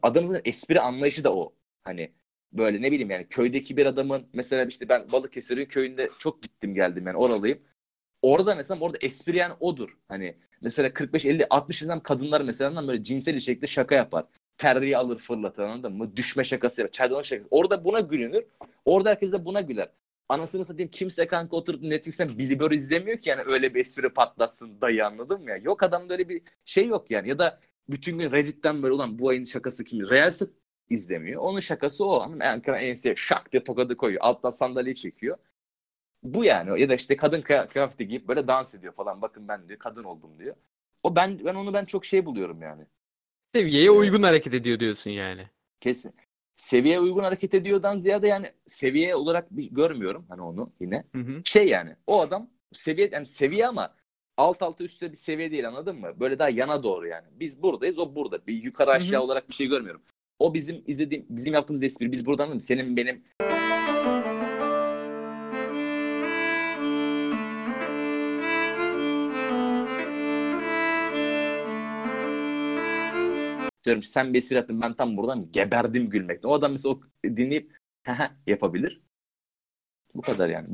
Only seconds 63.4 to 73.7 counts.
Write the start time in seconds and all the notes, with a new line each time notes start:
Already playing: D3 G3 A3
63.49 E4
63.70 E4
63.86 D4
64.04 B3
64.22 A3
64.41 C4
64.60 D4
65.52 C4
65.69 D3 A3 D4
66.24 E4
66.77 D4
67.32 A3
67.68 C4
67.80 E4
67.86 D4
68.40 E4
68.76 F4
68.95 D4
69.31 C4
69.49 B3
69.86 C4
69.98 E4
70.04 D3 A3 D4
70.52 F4
70.58 E4
71.12 D4
71.67 A3
72.04 C4
72.22 D4
72.76 E4
73.13 F4
73.31 D4
73.58 C4